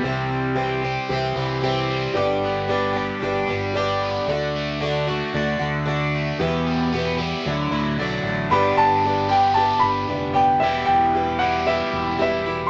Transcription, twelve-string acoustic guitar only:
X:1
M:4/4
L:1/8
Q:1/4=113
K:G
V:1 name="Twelve-string acoustic guitar"
[C,E,G,CG]2 [C,E,G,CG] [G,CG] [E,G,CG] [G,CG] [C,E,G,CG]2 | [G,,D,G,B,DG]2 [G,,D,G,B,DG] [G,B,DG] [G,B,DG] [G,B,DG] [G,,D,G,B,DG]2 | [D,A,DF]2 [D,A,DF] [A,DF] [D,A,DF] [A,DF] [D,A,DF]2 | [E,,B,,E,G,B,G]2 [E,,B,,E,G,B,G] [E,G,B,G] [F,A,DE] [A,DE] [D,F,A,DE]2 |
[G,,D,G,B,DG]2 [G,B,DG] [G,B,DG] [G,B,DG]2 [G,B,DG] [G,B,DG] | [E,,B,,E,G,EG]2 [E,G,EG] [E,G,EG] [E,G,EG]2 [E,G,EG] [E,G,EG] |]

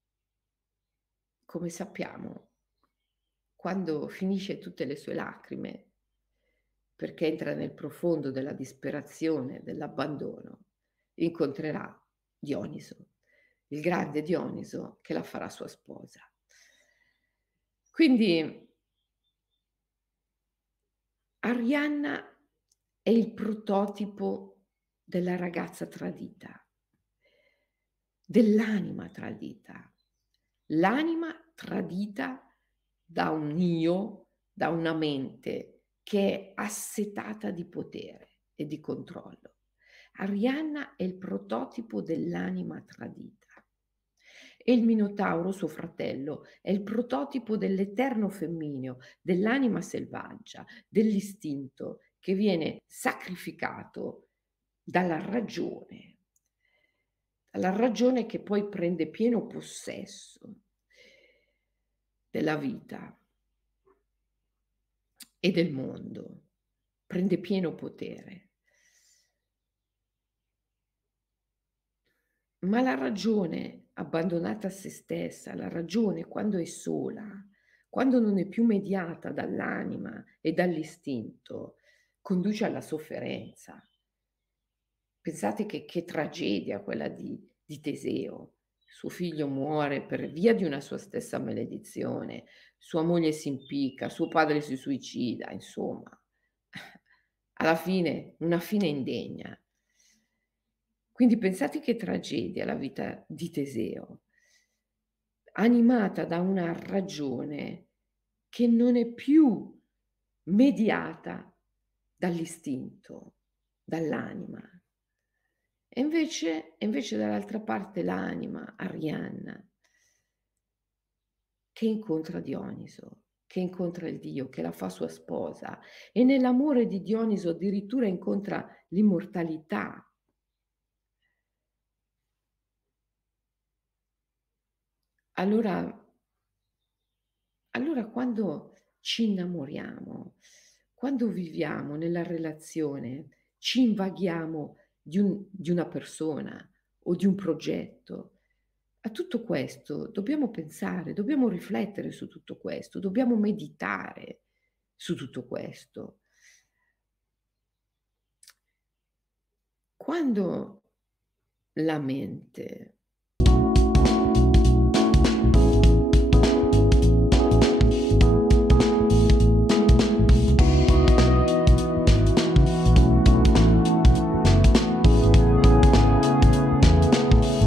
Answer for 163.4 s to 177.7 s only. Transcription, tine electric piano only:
X:1
M:4/4
L:1/16
Q:"Swing 16ths" 1/4=101
K:C#m
V:1 name="Tine electric piano"
[A,CEF]2 z [A,CDEF]4- [A,CDEF] z2 [A,CEF]4 [B,CEG]2- | [B,CEG]2 z [B,CEG]4- [B,CEG] z2 [B,CEFG]4 z2 | [A,B,EG]2 z [A,B,EG]4- [A,B,EG] z2 [G,A,B,EG]4 z2 | [B,DEF] z [B,DEF]6 z8 |
[A,CEF] z [A,CDEF]6 z6 [B,CEG]2- | [B,CEG] z [B,CEG]6 z8 |]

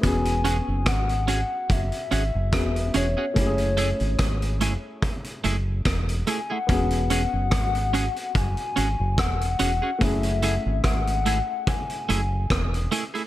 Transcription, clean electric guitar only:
X:1
M:4/4
L:1/16
Q:"Swing 16ths" 1/4=72
K:E
V:1 name="Clean electric guitar"
z2 [CFG] z3 [CFG] z3 [CFG] z3 [CFG] [CFG] | z2 [A,EG] z3 [A,EG] z3 [A,EG] z3 [A,EG] [A,EG] | z2 [CFG] z3 [CFG] z3 [CFG] z3 [CFG] [CFG] | z2 [A,EG] z3 [A,EG] z3 [A,EG] z3 [A,EG] [A,EG] |]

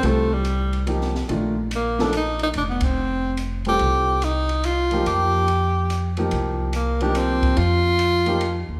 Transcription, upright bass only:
X:1
M:3/4
L:1/8
Q:"Swing" 1/4=143
K:Fmix
V:1 name="Upright bass" clef=bass
C,,6 | B,,,6 | F,,,6 | C,,6 |
F,,6 | C,,6 | F,,4- F,, E,, |]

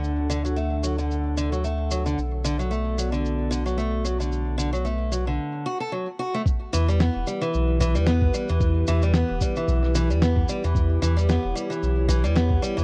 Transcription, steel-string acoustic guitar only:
X:1
M:4/4
L:1/16
Q:"Swing 16ths" 1/4=112
K:Edor
V:1 name="Steel-string acoustic guitar" clef=bass
D,2 D, F, A,2 F, D,3 D, F, A,2 F, D, | z2 D, F, A,2 F, D,3 D, F, A,2 F, D,- | D,2 D, F, A,2 F, D,3 F A F, z F A, | z2 E, G, B,2 G, E,3 E, G, B,2 G, E,- |
E,2 E, G, B,2 G, E,3 E, G, B,2 G, E,- | E,2 E, G, B,2 G, E,3 E, G, B,2 G, E, |]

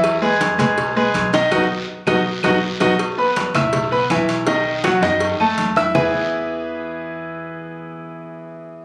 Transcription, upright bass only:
X:1
M:4/4
L:1/8
Q:1/4=162
K:E
V:1 name="Upright bass" clef=bass
E,,3 B,,,3 B,,,2 | B,,, z2 B,,, z B,,, z B,,, | z3 B,,,3 B,,,2- | B,,,3 F,,2 F,, E,,2 |
E,,8- | E,,8 |]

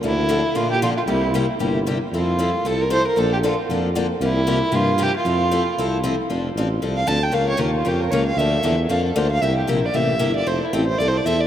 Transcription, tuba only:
X:1
M:4/4
L:1/8
Q:"Swing" 1/4=230
K:F
V:1 name="Tuba" clef=bass
D,,4 B,,4 | C,,4 G,,,4 | F,,4 C,,4 | B,,,4 F,,4 |
C,,4 G,,4 | F,,4 C,,4 | F,,,2 A,,,2 C,,2 D,,2 | _D,,2 _E,,2 F,,2 D,,2 |
D,,2 E,,2 F,,2 D,,2 | C,,2 B,,,2 A,,,2 G,,,2 | F,,, z A,,,2 C,,2 E,,2 |]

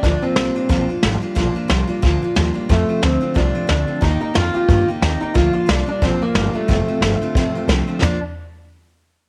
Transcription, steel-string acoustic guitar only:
X:1
M:4/4
L:1/8
Q:"Swing" 1/4=180
K:Bb
V:1 name="Steel-string acoustic guitar"
[B,,F,B,DF] [B,DF] [F,B,DF] [B,DF] [B,,F,B,DF] [B,DF] [F,B,DF] [B,DF] | [B,,F,B,DF] [B,DF] [F,B,DF] [B,DF] [B,,F,B,DF] [B,DF] [F,B,DF] [B,DF] | [F,,C,F,A,CF] [F,A,CF] [F,A,CF] [F,A,CF] [F,,C,F,A,CF] [F,A,CF] [F,A,CF] [F,A,CF] | [E,B,EG] [B,EG] [E,B,EG] [B,EG] [E,B,EG] [B,EG] [E,B,EG] [B,EG] |
[B,,F,B,DF] [B,DF] [F,B,DF] [B,DF] [B,,F,B,DF] [B,DF] [F,B,DF] [B,DF] | [F,,C,F,A,CF] [F,A,CF] [F,A,CF] [F,A,CF] [F,,C,F,A,CF] [F,A,CF] [F,A,CF] [F,A,CF] | [B,,F,B,DF] z6 z |]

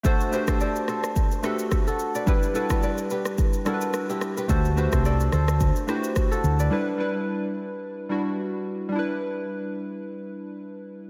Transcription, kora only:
X:1
M:4/4
L:1/16
Q:"Swing 16ths" 1/4=108
K:Em
V:1 name="Kora"
[FA] z [GB] [Ac] [Ad] z [Ac] z3 [GB] z2 [FA] z [Bd] | [EG] z [FA] [GB] [Bd] z [GB] z3 [FA] z2 [EG] z [GB] | [FA] z [GB] [Ac] [Ad] z [Ac] z3 [GB] z2 [FA] z [Bd] | z16 |
z16 |]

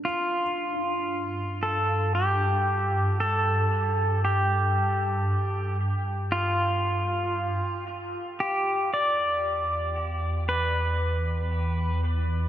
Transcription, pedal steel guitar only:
X:1
M:4/4
L:1/8
Q:1/4=58
K:Gmix
V:1 name="Pedal steel guitar"
F3 A G2 A2 | G3 z F3 z | G d3 B3 z |]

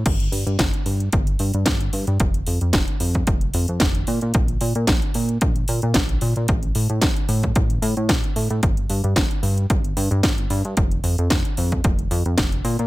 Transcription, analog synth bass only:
X:1
M:4/4
L:1/16
Q:"Swing 16ths" 1/4=112
K:Gm
V:1 name="Analog synth bass" clef=bass
G,,,2 G,, G,, G,,, z G,,2 G,,,2 G,, G,, G,,,2 G,, G,, | F,,,2 F,, F,, F,,, z F,,2 F,,,2 F,, F,, F,,,2 B,, B,, | B,,,2 B,, B,, B,,, z B,,2 B,,,2 B,, B,, B,,,2 B,, B,, | A,,,2 A,, A,, A,,, z A,,2 A,,,2 A,, A,, A,,, z A,, A,, |
G,,,2 G,, G,, G,,, z G,,2 G,,,2 G,, G,, G,,,2 G,, G,, | F,,,2 F,, F,, F,,, z F,,2 F,,,2 F,, F,, F,,,2 B,, B,, |]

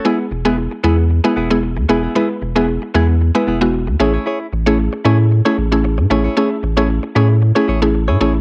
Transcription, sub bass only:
X:1
M:4/4
L:1/16
Q:1/4=114
K:E
V:1 name="Sub bass" clef=bass
z2 E,,,4 E,,4 E,,,3 E,, E,,,2 | z2 E,,,4 E,,4 E,,,3 E,, A,,,2 | z2 A,,,4 A,,4 A,,,3 A,, A,,,2 | z2 A,,,4 A,,4 A,,,3 A,, A,,,2 |]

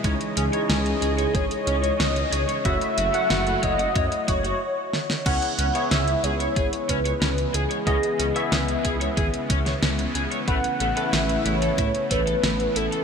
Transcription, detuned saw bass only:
X:1
M:4/4
L:1/8
Q:1/4=92
K:C#m
V:1 name="Detuned saw bass" clef=bass
C,, C,, C,, C,, G,,, C,, C,, C,, | F,,, F,,, F,,, F,,, F,, F,,, z2 | C,, C,, C,, C,, G,,, C,, C,, C,, | C,, C,, C,, C,, G,,, C,, C,, C,, |
A,,, A,,, A,,, A,,, A,, A,,, A,,, A,,, |]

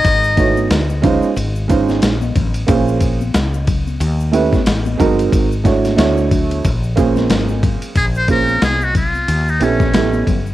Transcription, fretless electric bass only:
X:1
M:4/4
L:1/16
Q:"Swing 16ths" 1/4=91
K:Abmix
V:1 name="Fretless electric bass" clef=bass
A,,,4 =D,,3 z A,,,4 B,,,2 =A,,,2 | B,,,4 D,,4 E,,3 z =A,,,2 =G,,,2 | A,,,4 =D,,4 B,,,4 A,,,3 z | B,,,4 C,,4 E,,2 B,,,2 =A,,,2 =G,,,2 |]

